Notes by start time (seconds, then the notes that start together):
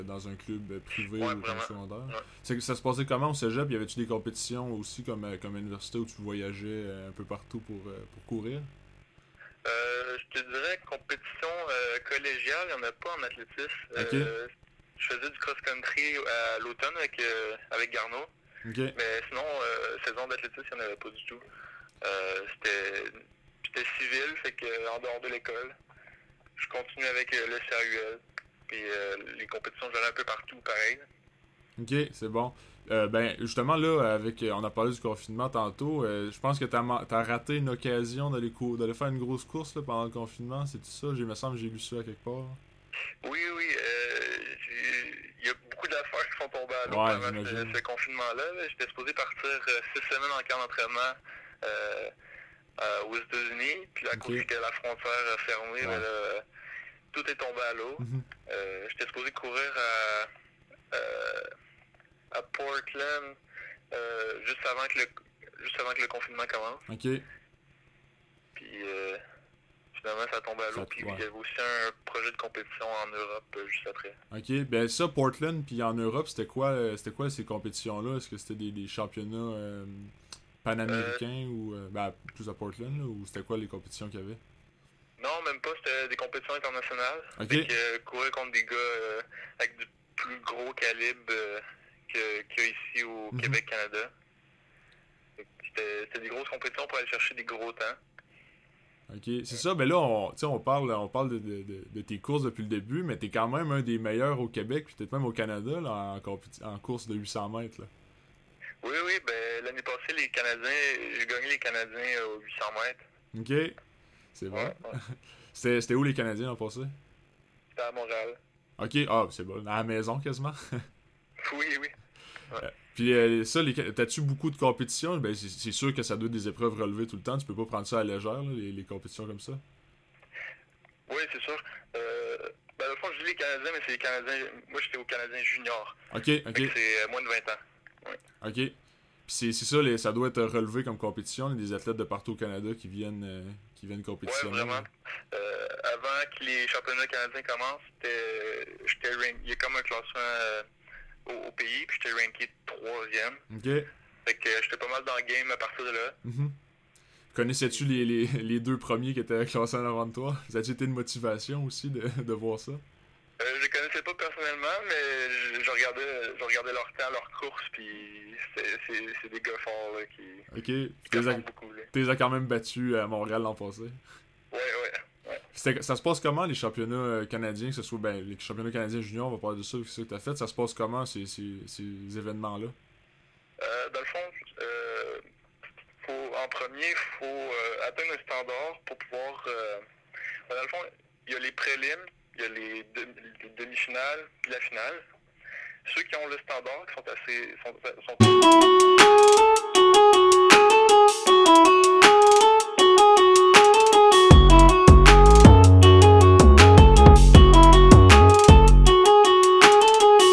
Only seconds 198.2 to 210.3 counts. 198.23 F#4, closed hi-hat
198.42 E4, closed hi-hat
198.52 closed hi-hat
198.61 F#4, closed hi-hat
198.80 closed hi-hat
198.99 G#4, clap, closed hi-hat
199.18 closed hi-hat
199.23 closed hi-hat
199.28 closed hi-hat
199.32 closed hi-hat
199.37 A4, closed hi-hat
199.56 closed hi-hat
199.75 F#4, closed hi-hat
199.94 G#4, closed hi-hat
200.13 F#4, closed hi-hat
200.32 closed hi-hat
200.51 G#4, clap, closed hi-hat
200.70 A4, closed hi-hat
200.89 G#4, closed hi-hat
201.08 open hi-hat
201.27 F#4, closed hi-hat
201.46 E4, closed hi-hat
201.55 closed hi-hat
201.65 F#4, closed hi-hat
201.84 closed hi-hat
202.03 G#4, clap, closed hi-hat
202.22 closed hi-hat
202.27 closed hi-hat
202.31 closed hi-hat
202.36 closed hi-hat
202.41 A4, closed hi-hat
202.60 closed hi-hat
202.79 F#4, closed hi-hat
202.98 G#4, closed hi-hat
203.17 F#4, closed hi-hat
203.36 closed hi-hat
203.55 G#4, clap, closed hi-hat
203.64 closed hi-hat
203.74 A4, closed hi-hat
203.80 closed hi-hat
203.86 closed hi-hat
203.93 G#4, closed hi-hat
204.12 F#4, open hi-hat
204.31 F#1 F#4, kick, closed hi-hat
204.50 E4, closed hi-hat
204.59 closed hi-hat
204.69 F#4, closed hi-hat
204.88 F#1, kick, closed hi-hat
205.07 G#4, clap, closed hi-hat
205.26 A1, closed hi-hat
205.31 closed hi-hat
205.35 closed hi-hat
205.40 closed hi-hat
205.45 F#2 A4, kick, closed hi-hat
205.64 closed hi-hat
205.83 F#4, closed hi-hat
206.02 G#4, closed hi-hat
206.21 F#4, closed hi-hat
206.40 C#2, kick, closed hi-hat
206.58 F#2 G#4, clap, closed hi-hat
206.78 F#1 A4, kick, closed hi-hat
206.97 C#2 G#4, closed hi-hat
207.06 F#1, kick
207.16 open hi-hat
207.35 F#1 F#4, kick, closed hi-hat
207.53 E4, closed hi-hat
207.63 closed hi-hat
207.73 F#4, closed hi-hat
207.91 F#2, kick, closed hi-hat
208.10 C#2 G#4, clap, closed hi-hat
208.20 F#2
208.30 closed hi-hat
208.34 closed hi-hat
208.39 closed hi-hat
208.44 closed hi-hat
208.48 F#1 A4, kick, closed hi-hat
208.68 closed hi-hat
208.87 F#4, closed hi-hat
209.05 G#4, closed hi-hat
209.24 F#4, closed hi-hat
209.43 closed hi-hat
209.62 G#4, clap, closed hi-hat
209.72 closed hi-hat
209.81 A4, closed hi-hat
209.88 closed hi-hat
209.94 closed hi-hat
210.00 G#4, closed hi-hat
210.19 F#4, open hi-hat